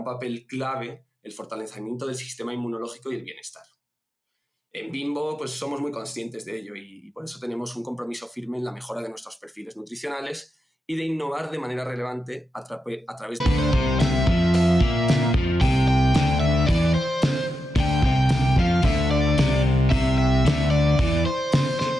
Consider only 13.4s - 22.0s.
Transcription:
<<
  \new Staff \with { instrumentName = "Overdriven electric guitar" } { \time 4/4 \key c \major \tempo 4 = 112 b'16 c''8. e''4 e''4. r8 | g''8 g''4 e''8 d''8 c''4 r8 | g''8 g''4 f''8 e''8 d''4 r8 | e''8 e''4 d''4 c''4 c''8 | }
  \new Staff \with { instrumentName = "Overdriven electric guitar" } { \clef bass \time 4/4 \key c \major d8 c4 f4 bes4 f8 | c4 d4 e8 r4. | d8 c4 f8 d4 c4 | c4 d4 e8 r4. | }
  \new Staff \with { instrumentName = "Fingered electric bass" } { \clef bass \time 4/4 \key c \major d,8 c,4 f,4 bes,4 f,8 | c,4 d,4 e,8 r4. | d,8 c,4 f,8 d,4 c,4 | c,4 d,4 e,8 r4. | }
  \new DrumStaff \with { instrumentName = "Drums" } \drummode { \time 4/4 <hho bd>8 bd8 <hho sn>8 bd8 hho8 bd8 <hho sn>8 bd8 | <hho bd>4 <hho sn>4 <hho bd>4 <hho sn>4 | <hho bd>8 bd8 <hho sn>8 bd8 <hho bd>4 <hho sn>4 | <hho bd>4 <hho sn>4 <hho bd>4 <hho sn>8 sn8 | }
>>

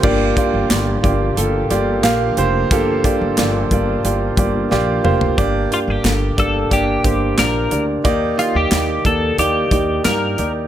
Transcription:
<<
  \new Staff \with { instrumentName = "Clean electric guitar" } { \time 4/4 \key g \minor \tempo 4 = 90 r1 | r1 | r8 f'16 g'8. a'8 g'4 bes'8. r16 | r8 f'16 g'8. a'8 g'4 bes'8. r16 | }
  \new Staff \with { instrumentName = "Upright piano" } { \time 4/4 \key g \minor <bes f' g' d''>8 <bes f' g' d''>8 <bes f' g' d''>8 <bes f' g' d''>8 <bes f' g' a'>8 <bes f' g' d''>8 <bes f' g' f''>8 <bes f' g' c''>8 | <bes f' g' a'>8 <bes f' g' d''>8 <bes f' g' d''>8 <bes f' g' d''>8 <bes f' g' d''>8 <bes f' g' d''>8 <bes f' g' d''>8 <bes f' g' c''>8 | <bes d' g' d''>8 <bes d' g' d''>8 <bes d' g' a'>8 <bes d' g' d''>8 <bes d' g' d''>8 <bes d' g' c''>8 <bes d' g' d''>8 <bes d' g' d''>8 | <bes ees' g' d''>8 <bes ees' g'>8 <bes ees' g' d''>8 <bes ees' g' d''>8 <bes ees' g' d''>8 <bes ees' g' d''>8 <bes ees' g' d''>8 <bes ees' g' d''>8 | }
  \new Staff \with { instrumentName = "Upright piano" } { \clef bass \time 4/4 \key g \minor g,4. r2 r8 | g,4. r2 r8 | g,4. r2 r8 | ees4. r2 r8 | }
  \new Staff \with { instrumentName = "String section" } { \time 4/4 \key g \minor << { g'1 | f'1 | r1 | r1 | } \\ { <f bes d'>1~ | <f bes d'>1 | r1 | r1 | } >> }
  \new Staff \with { instrumentName = "Upright bass" } { \clef bass \time 4/4 \key g \minor g,,8 r16 g,,16 g,,8 g,,8 g,,8 g,,8 bes,,8 f,,8 | g,,8 r16 g,,16 g,,8 g,,8 g,,8 g,,8 bes,,8 f,,8 | g,,8 r16 g,,16 g,,8 g,,8 g,,8 g,,8 bes,,8 d,8 | ees,8 r16 ees,16 ees,8 ees,8 ees,8 ees,8 g,8 ees,8 | }
  \new DrumStaff \with { instrumentName = "Drums" } \drummode { \time 4/4 <cymc bd>8 <hh bd>8 <hc hh sn>8 <hh bd>8 hh8 hh8 <hc hh sn>8 hh8 | <hh bd>8 <hh bd>8 <hc hh sn>8 <hh bd>8 hh8 <hh bd>8 sn8 toml16 tomfh16 | <hh bd>8 hh8 <hc hh sn>8 <hh bd>8 <hh bd>8 <hh bd>8 <hc hh sn>8 hh8 | <hh bd>8 hh8 <hc hh sn>8 <hh bd>8 hh8 <hh bd>8 <hc hh sn>8 hh8 | }
>>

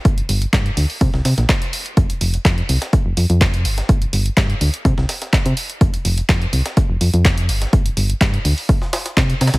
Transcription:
<<
  \new Staff \with { instrumentName = "FM bass" } { \clef bass \time 4/4 \key g \dorian \tempo 4 = 125 g,,16 r16 g,,16 r16 g,16 r16 d,16 r16 c16 c,16 c16 bes,,16 r4 | f,,16 r16 f,,16 r16 f,16 r16 c,16 r8 f,,16 f,16 f,8. g,,16 r16 | g,,16 r16 g,,16 r16 g,16 r16 d,16 r16 c16 c,16 r8. c16 r8 | f,,16 r16 f,,16 r16 f,16 r16 c,16 r8 f,,16 f,16 f,8. g,,16 r16 |
g,,16 r16 g,,16 r16 g,16 r16 d,16 r4 r16 c16 r16 c16 c,16 | }
  \new DrumStaff \with { instrumentName = "Drums" } \drummode { \time 4/4 <hh bd>16 hh16 <hh hho>16 hh16 <hc hh bd sn>16 hh16 <hh hho>16 hho16 <hh bd>16 sn16 <hh hho sn>16 <hh sn>16 <hc hh bd sn>16 hh16 <hh hho>16 hh16 | <hh bd>16 hh16 <hh hho>16 hh16 <hc hh bd sn>16 hh16 <hh hho>16 <hh sn>16 <hh bd>8 <hh hho>16 hh16 <hc hh bd sn>16 hh16 <hh hho>16 <hh sn>16 | <hh bd>16 hh16 <hh hho>16 hh16 <hc hh bd sn>16 hh16 <hh hho>16 hh16 <hh bd>16 sn16 <hh hho sn>16 <hh sn>16 <hc hh bd sn>16 hh16 <hh hho>16 hh16 | <hh bd>16 hh16 <hh hho>16 hh16 <hc hh bd sn>16 hh16 <hh hho>16 <hh sn>16 <hh bd>8 <hh hho>16 hh16 <hc hh bd sn>16 hh16 <hh hho>16 <hh sn>16 |
<hh bd>16 hh16 <hh hho>16 hh16 <hc hh bd sn>16 hh16 <hh hho>16 hho16 <hh bd>16 sn16 <hh hho sn>16 <hh sn>16 <hc hh bd sn>16 hh16 <hh hho sn>32 <hh sn>32 <hh sn>16 | }
>>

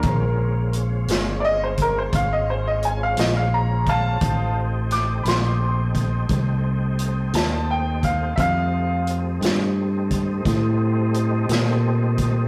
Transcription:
<<
  \new Staff \with { instrumentName = "Upright piano" } { \time 12/8 \key f \mixolydian \tempo 4. = 58 bes'4 r4 <d'' ees''>16 c''16 bes'16 c''16 f''16 ees''16 c''16 ees''16 aes''16 f''16 ees''16 f''16 bes''8 <f'' a''>8~ | <f'' a''>8 r8 d'''8 <b'' c'''>2. a''8 g''8 f''8 | <e'' f''>4 r1 r4 | }
  \new Staff \with { instrumentName = "Tonewheel organ" } { \time 12/8 \key f \mixolydian <aes c' des' f'>1. | <a c' ees' g'>1. | <g a c' ees'>1. | }
  \new Staff \with { instrumentName = "Fingered electric bass" } { \clef bass \time 12/8 \key f \mixolydian bes,,4. g,,4. aes,,4. bes,,4. | a,,4. bes,,4. c,4. ees,4. | f,4. g,4. a,4. bes,4. | }
  \new DrumStaff \with { instrumentName = "Drums" } \drummode { \time 12/8 <hh bd>4 hh8 <hh sn>4 <hh bd>8 <hh bd>4 hh8 <hh sn>4 <hh bd>8 | <hh bd>4 <hh sn>8 <hh sn>4 <hh bd>8 <hh bd>4 hh8 <hh sn>4 <hh bd>8 | <hh bd>4 hh8 <hh sn>4 <hh bd>8 <hh bd sn>4 hh8 <hh sn>4 <hh bd>8 | }
>>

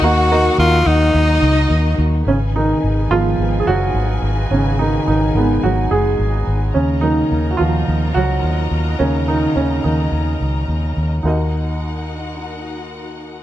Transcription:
<<
  \new Staff \with { instrumentName = "Violin section" } { \time 4/4 \key ees \minor \tempo 4 = 107 <ges' ges''>2 <ees' ees''>4. r8 | r1 | r1 | r1 |
r1 | r1 | }
  \new Staff \with { instrumentName = "String section" } { \time 4/4 \key ees \minor <ees ges bes ges'>1 | <ees' aes' ces'' aes''>1~ | <ees' aes' ces'' aes''>1 | <ees' bes' ees'' bes''>1~ |
<ees' bes' ees'' bes''>1 | <ees' ges' bes' ges''>1 | }
  \new Staff \with { instrumentName = "Tenor saxophone" } { \time 4/4 \key ees \minor ges'4 f'8 ees'2 r8 | r1 | r1 | r1 |
r1 | r1 | }
  \new Staff \with { instrumentName = "Grand piano" } { \time 4/4 \key ees \minor <bes ees' ges' bes' ees''>8 <bes ees' ges' bes' ees''>4. r2 | des'8 ees'4 f'8.~ f'32 aes'32 ges'4 r8 | des'8 ees'8 ees'4 ges'8 aes'4 r8 | des'8 ees'8.~ ees'32 ges'32 f'4 ges'4 r8 |
des'8 ees'8 des'8 ees'2 r8 | <ees' ges' bes' ees''>1 | }
  \new Staff \with { instrumentName = "Grand piano" } { \clef bass \time 4/4 \key ees \minor << { ees4 r2. | r4. <ees aes ces'>8 r2 | r4. <ees aes ces'>8 r2 | r8 <ees ges bes>2.~ <ees ges bes>8 |
<ees ges bes>4. r2 r8 | ees,1 | } \\ { r1 | des8 ees4 f4 ges4 r8 | des8 ees8 ees4 ges8 aes4 r8 | des8 r4 f4 ges4 r8 |
des8 ees8 des8 ees2 r8 | r1 | } >> }
  \new Staff \with { instrumentName = "Fingered electric bass" } { \clef bass \time 4/4 \key ees \minor ees,4 ees,8 ees,8 ees,8 des,8 ees,8 ees,8 | aes,,4 aes,,8 aes,,8 aes,,8 ges,,8 aes,,8 aes,,8 | aes,,4 aes,,8 aes,,8 aes,,8 ges,,8 aes,,8 aes,,8 | ees,4 ees,8 ees,8 ees,8 des,8 ees,8 ees,8 |
ees,4 ees,8 ees,8 ees,8 des,8 ees,8 ees,8 | ees,1 | }
>>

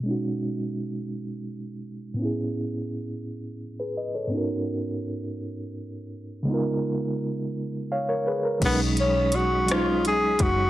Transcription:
<<
  \new Staff \with { instrumentName = "Tonewheel organ" } { \time 6/8 \key b \lydian \tempo 4. = 56 r2. | r2. | r2. | r2. |
<gis cis'' dis'' b''>2. | }
  \new Staff \with { instrumentName = "Tenor saxophone" } { \time 6/8 \key b \lydian r2. | r2. | r2. | r2. |
b8 cis'8 fis'8 eis'8 gis'8 fis'8 | }
  \new Staff \with { instrumentName = "Reed electric piano" } { \time 6/8 \key b \lydian << { r2. | r2 r16 <gis' b'>16 <b' dis''>16 <a' cis''>16~ | <a' cis''>16 r2 r8. | r2 <cis'' eis''>16 <ais' cis''>16 <gis' b'>16 ais'16~ |
ais'16 r2 r8. | } \\ { <b, gis cis' dis' fis'>2. | <a, b cis' e' gis'>2. | <gis, b cis' dis' fis' ais'>2. | <cis gis b dis' eis' ais'>2. |
<fis gis cis' dis'>4. <fis gis cis' dis'>4. | } >> }
  \new Staff \with { instrumentName = "Fingered electric bass" } { \clef bass \time 6/8 \key b \lydian r2. | r2. | r2. | r2. |
b,,2~ b,,8 fis,,8 | }
  \new DrumStaff \with { instrumentName = "Drums" } \drummode { \time 6/8 r4. r4. | r4. r4. | r4. r4. | r4. r4. |
<cymc hh bd>8 hh8 hh8 <hh ss>8 hh8 <hh bd>8 | }
>>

